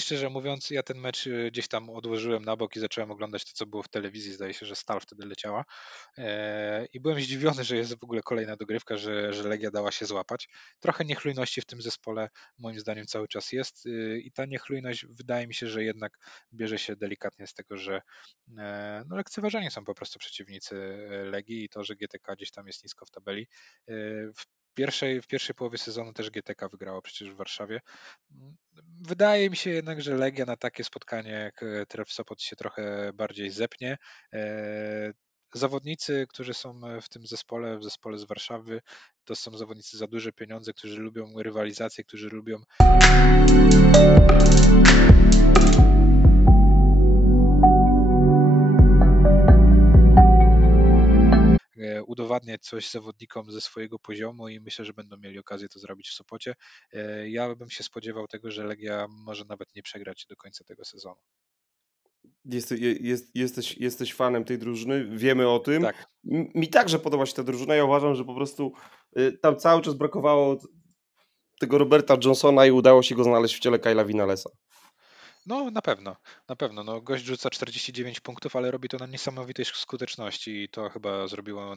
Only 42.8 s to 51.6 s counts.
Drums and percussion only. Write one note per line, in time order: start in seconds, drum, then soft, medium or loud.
43.02 clap loud
43.02 closed hi-hat medium
43.48 closed hi-hat medium
43.71 closed hi-hat medium
43.94 closed hi-hat medium
44.17 kick loud
44.29 cross-stick medium
44.40 closed hi-hat soft
44.46 closed hi-hat medium
44.52 closed hi-hat medium
44.57 closed hi-hat medium
44.63 closed hi-hat medium
44.86 clap loud
44.86 closed hi-hat medium
45.09 kick loud
45.32 closed hi-hat medium
45.55 cross-stick medium
45.55 closed hi-hat medium
45.61 closed hi-hat medium
45.67 closed hi-hat medium
45.73 closed hi-hat medium